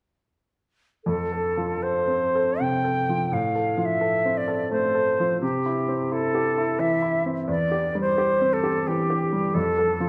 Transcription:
1.05 3.28 F2 soft
1.05 1.84 A4 soft
1.32 1.72 A4 soft
1.57 1.98 F3 soft
1.83 2.25 A4 soft
1.83 2.63 C5 soft
2.07 2.50 C4 soft
2.35 2.76 A4 soft
2.60 2.99 C3 soft
2.60 3.35 G5 soft
2.84 3.22 A4 soft
3.09 3.32 F3 soft
3.32 5.38 A2 soft
3.32 3.87 F5 soft
3.55 3.92 A4 soft
3.77 4.15 F3 soft
3.85 4.39 E5 soft
4.01 4.39 A4 soft
4.25 4.63 C4 soft
4.37 4.72 D5 soft
4.48 4.85 A4 soft
4.71 5.09 A3 soft
4.71 5.41 C5 soft
4.95 5.32 A4 soft
5.20 5.42 F3 soft
5.42 7.44 C3 soft
5.42 6.14 G4 soft
5.66 6.03 E4 soft
5.88 6.25 C4 soft
6.12 6.48 E4 soft
6.12 6.81 A4 medium
6.35 6.71 G4 soft
6.58 6.94 E4 soft
6.79 7.16 E3 soft
6.79 7.24 E5 soft
7.02 7.39 E4 soft
7.26 7.49 C4 soft
7.47 9.51 E2 soft
7.47 7.97 D5 soft
7.72 8.08 G4 soft
7.95 8.32 G3 soft
8.01 8.55 C5 soft
8.18 8.55 G4 soft
8.41 8.78 C4 soft
8.53 8.89 A4 soft
8.64 9.01 G4 soft
8.87 9.24 E3 soft
8.87 9.56 G4 soft
9.10 9.46 G4 soft
9.32 9.55 G3 soft
9.54 10.09 F2 soft
9.54 10.09 A4 medium
9.78 10.09 A4 soft
10.00 10.09 F3 soft

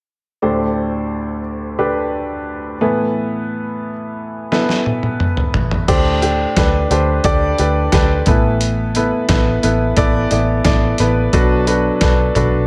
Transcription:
0.42 2.78 D2 medium
0.42 2.78 A2 soft
0.42 1.39 D4 medium
0.42 1.39 G4 medium
0.42 1.39 A4 medium
0.42 1.39 C5 medium
1.79 2.75 D4 medium
1.79 2.75 G4 medium
1.79 2.75 A4 medium
1.79 2.75 B4 medium
2.81 5.50 A2 medium
2.81 5.50 E3 medium
2.81 3.90 B3 medium
2.81 3.91 E4 medium
2.81 3.91 A4 medium
2.81 3.91 B4 medium
4.52 5.48 B3 medium
4.52 5.49 E4 medium
4.52 5.49 A4 medium
4.52 5.48 B4 medium
4.52 snare soft
4.69 snare soft
4.86 high tom medium
5.03 high tom soft
5.20 mid tom medium
5.37 mid tom medium
5.54 floor tom medium
5.71 floor tom medium
5.88 6.44 D2 medium
5.88 6.87 A2 medium
5.88 6.13 D4 medium
5.88 6.13 G4 medium
5.88 6.13 A4 medium
5.88 6.13 C5 medium
5.88 kick medium
5.88 closed hi-hat medium
5.88 crash medium
6.22 6.47 D4 medium
6.22 6.47 G4 medium
6.22 6.47 A4 medium
6.22 6.47 C5 medium
6.22 closed hi-hat medium
6.57 6.85 D2 medium
6.57 6.81 D4 medium
6.57 6.81 G4 medium
6.57 6.81 A4 medium
6.57 6.81 B4 medium
6.57 kick medium
6.57 snare medium
6.57 closed hi-hat medium
6.91 7.19 D2 medium
6.91 7.15 D4 medium
6.91 7.15 G4 medium
6.91 7.15 A4 medium
6.91 7.15 C5 medium
6.91 closed hi-hat medium
7.24 7.53 D2 medium
7.24 7.49 D4 medium
7.24 7.49 G4 medium
7.24 7.49 A4 medium
7.24 7.49 D5 loud
7.24 kick medium
7.24 closed hi-hat medium
7.58 7.87 D2 medium
7.58 7.83 D4 medium
7.58 7.83 G4 medium
7.58 7.83 A4 medium
7.58 7.83 B4 medium
7.58 closed hi-hat medium
7.92 8.21 D2 loud
7.92 8.17 D4 medium
7.92 8.17 G4 medium
7.92 8.17 A4 medium
7.92 8.17 B4 medium
7.92 kick loud
7.92 snare medium
7.92 closed hi-hat medium
8.26 9.11 A1 medium
8.26 9.25 A2 medium
8.26 9.26 E3 medium
8.26 8.82 B3 medium
8.26 8.82 E4 medium
8.26 8.82 A4 medium
8.26 8.82 B4 medium
8.26 kick medium
8.26 closed hi-hat medium
8.61 closed hi-hat medium
8.95 9.20 B3 medium
8.95 9.20 E4 medium
8.95 9.20 A4 medium
8.95 9.20 B4 medium
8.95 closed hi-hat medium
9.29 9.57 A1 medium
9.29 9.53 B3 medium
9.29 9.53 E4 medium
9.29 9.53 A4 medium
9.29 9.54 B4 medium
9.29 kick medium
9.29 snare medium
9.29 closed hi-hat medium
9.63 9.91 A1 medium
9.63 9.87 B3 medium
9.63 9.87 E4 medium
9.63 9.88 A4 medium
9.63 9.87 B4 medium
9.63 closed hi-hat medium
9.97 10.25 A1 medium
9.97 10.21 B3 medium
9.97 10.21 E4 medium
9.97 10.21 A4 medium
9.97 10.21 D5 loud
9.97 kick medium
9.97 closed hi-hat medium
10.31 10.59 A1 medium
10.31 10.55 B3 medium
10.31 10.55 E4 medium
10.31 10.55 A4 medium
10.31 10.55 D5 medium
10.31 closed hi-hat medium
10.65 10.93 A1 medium
10.65 10.89 B3 medium
10.65 10.89 E4 medium
10.65 10.89 A4 medium
10.65 10.89 D5 medium
10.65 kick loud
10.65 snare medium
10.65 closed hi-hat medium
10.98 11.27 A1 medium
10.98 11.24 B3 medium
10.98 11.24 E4 medium
10.98 11.24 A4 medium
10.98 11.24 B4 medium
10.98 closed hi-hat medium
11.33 11.89 B1 medium
11.33 12.31 B2 medium
11.33 12.31 F#3 medium
11.33 11.57 D4 medium
11.33 11.57 F#4 medium
11.33 11.57 A4 medium
11.33 11.58 B4 medium
11.33 kick loud
11.33 closed hi-hat medium
11.67 11.91 D4 medium
11.67 11.91 F#4 medium
11.67 11.91 A4 medium
11.67 11.92 B4 medium
11.67 closed hi-hat medium
12.01 12.29 B1 medium
12.01 12.26 D4 medium
12.01 12.26 F#4 medium
12.01 12.26 A4 medium
12.01 12.26 B4 medium
12.01 kick loud
12.01 snare medium
12.01 closed hi-hat medium
12.35 12.63 B1 medium
12.35 12.60 D4 medium
12.35 12.59 F#4 medium
12.35 12.60 A4 medium
12.35 12.60 B4 medium
12.35 closed hi-hat medium
12.35 floor tom medium

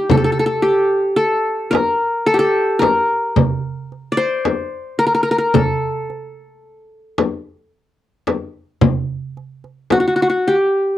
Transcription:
0.00 0.39 D#4 medium
0.00 0.62 G4 soft
0.10 0.17 A4 medium
0.10 frame drum medium
0.10 darbuka dum medium
0.17 0.24 A4 medium
0.24 0.32 A4 medium
0.32 0.39 A4 medium
0.39 0.46 A4 medium
0.46 1.16 A4 medium
0.62 1.88 G4 medium
0.62 darbuka ka soft
1.16 1.77 A4 medium
1.71 2.32 A#4 medium
1.71 frame drum medium
1.75 darbuka tek medium
2.26 2.39 A4 medium
2.34 3.59 G4 medium
2.39 2.85 A4 medium
2.79 4.14 A#4 medium
2.79 darbuka tek medium
2.79 frame drum medium
3.36 frame drum medium
3.36 darbuka dum medium
3.92 darbuka ka soft
4.12 5.10 D5 medium
4.17 5.23 C5 medium
4.17 darbuka ka soft
4.45 darbuka tek medium
4.45 frame drum medium
4.99 5.06 A#4 medium
5.07 5.14 A#4 medium
5.15 5.23 A#4 medium
5.23 5.31 A#4 medium
5.31 5.38 A#4 medium
5.38 5.61 A#4 medium
5.54 7.69 A4 medium
5.54 frame drum medium
5.54 darbuka dum medium
6.10 darbuka ka soft
7.18 darbuka tek medium
7.18 frame drum medium
8.27 darbuka tek medium
8.27 frame drum medium
8.81 frame drum medium
8.81 darbuka dum medium
9.37 darbuka ka soft
9.64 darbuka ka soft
9.90 10.00 F#4 medium
9.90 darbuka tek medium
9.90 frame drum medium
10.00 10.07 F#4 medium
10.07 10.15 F#4 medium
10.16 10.22 F#4 medium
10.22 10.29 F#4 medium
10.30 10.54 F#4 medium
10.48 10.98 G4 medium

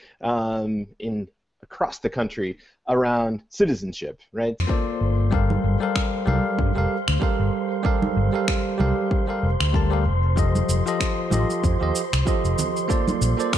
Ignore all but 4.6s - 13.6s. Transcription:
4.60 13.58 C5 medium
4.60 13.58 C6 medium
4.67 5.28 A#3 medium
4.67 5.28 F4 medium
4.67 5.29 A4 medium
4.67 5.29 C5 medium
4.67 5.30 D5 medium
4.67 kick loud
5.01 5.55 G1 medium
5.31 5.77 G3 medium
5.31 5.77 G4 medium
5.31 5.78 A4 medium
5.31 5.78 A#4 medium
5.31 5.78 F5 medium
5.31 kick loud
5.50 high conga medium
5.64 5.75 G1 medium
5.80 6.23 G3 medium
5.80 6.23 G4 medium
5.80 6.24 A4 medium
5.80 6.24 A#4 medium
5.80 6.24 F5 medium
5.96 finger snap medium
5.96 kick loud
6.25 6.38 C2 medium
6.25 6.71 G3 medium
6.25 6.72 G4 medium
6.25 6.72 A4 medium
6.25 6.72 A#4 medium
6.25 6.73 F5 medium
6.25 high conga medium
6.59 6.70 G2 medium
6.59 kick loud
6.75 6.85 F1 medium
6.75 6.95 G3 medium
6.75 6.95 G4 medium
6.75 6.96 A4 medium
6.75 6.96 A#4 medium
6.75 6.97 F5 medium
7.08 7.16 D2 medium
7.08 finger snap medium
7.20 7.81 G3 medium
7.20 7.81 G4 medium
7.20 7.81 A4 medium
7.20 7.82 A#4 medium
7.20 7.82 F5 medium
7.20 kick loud
7.39 7.48 G1 medium
7.83 8.29 G3 medium
7.83 8.29 G4 medium
7.83 8.30 A4 medium
7.83 8.30 A#4 medium
7.83 8.31 F5 medium
7.83 kick loud
8.02 high conga medium
8.16 8.27 G1 medium
8.32 8.75 G3 medium
8.32 8.76 G4 medium
8.32 8.76 A4 medium
8.32 8.77 A#4 medium
8.32 8.77 F5 medium
8.48 finger snap medium
8.48 kick loud
8.78 8.91 C2 medium
8.78 9.24 G3 medium
8.78 9.24 G4 medium
8.78 9.24 A4 medium
8.78 9.25 A#4 medium
8.78 9.25 F5 medium
8.78 high conga medium
9.11 kick loud
9.27 9.48 G3 medium
9.27 9.48 G4 medium
9.27 9.48 A4 medium
9.27 9.49 A#4 medium
9.27 9.49 F5 medium
9.43 9.54 F1 medium
9.60 10.07 D2 medium
9.60 finger snap medium
9.72 9.88 G3 medium
9.72 9.89 G4 medium
9.72 9.89 A4 medium
9.72 9.89 A#4 medium
9.72 9.90 A5 medium
9.72 kick loud
9.90 10.02 G3 medium
9.90 10.03 G4 medium
9.90 10.03 A4 medium
9.90 10.04 A#4 medium
9.90 10.04 F5 medium
10.05 10.60 F1 medium
10.36 10.82 F3 medium
10.36 10.82 F4 medium
10.36 10.83 G4 medium
10.36 10.83 A4 medium
10.36 10.83 D#5 medium
10.36 kick medium
10.36 shaker soft
10.55 high conga medium
10.55 shaker soft
10.68 10.80 F1 medium
10.68 shaker medium
10.85 11.28 F3 medium
10.85 11.29 F4 medium
10.85 11.29 G4 medium
10.85 11.29 A4 medium
10.85 11.30 D#5 medium
10.85 shaker soft
11.00 finger snap medium
11.00 kick medium
11.00 shaker soft
11.30 11.43 A1 medium
11.30 11.77 F3 medium
11.30 11.77 F4 medium
11.30 11.77 G4 medium
11.30 11.78 A4 medium
11.30 11.78 D#5 medium
11.30 high conga medium
11.30 shaker medium
11.50 shaker soft
11.64 11.75 F2 medium
11.64 kick loud
11.64 shaker soft
11.79 11.90 D#2 medium
11.79 12.00 F3 medium
11.79 12.00 F4 medium
11.79 12.01 G4 medium
11.79 12.01 A4 medium
11.79 12.02 D#5 medium
11.96 shaker medium
12.13 12.21 C2 medium
12.13 finger snap medium
12.13 shaker soft
12.25 12.86 F3 medium
12.25 12.86 F4 medium
12.25 12.87 G4 medium
12.25 12.87 A4 medium
12.25 12.88 D#5 medium
12.25 kick medium
12.25 shaker soft
12.44 12.53 F1 medium
12.44 shaker soft
12.59 low conga medium
12.59 shaker medium
12.77 shaker soft
12.88 13.34 A#3 medium
12.88 13.35 F4 medium
12.88 13.35 A4 medium
12.88 13.35 C5 medium
12.88 13.36 D5 medium
12.88 kick medium
12.88 shaker soft
13.08 high conga medium
13.08 shaker soft
13.21 13.32 A#1 medium
13.21 shaker medium
13.37 13.58 A#3 medium
13.37 13.58 F4 medium
13.37 13.58 A4 medium
13.37 13.58 C5 medium
13.37 13.58 D5 medium
13.37 shaker soft
13.53 finger snap medium
13.53 kick medium
13.53 shaker soft

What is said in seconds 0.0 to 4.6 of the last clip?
um, in across the country around citizenship, right?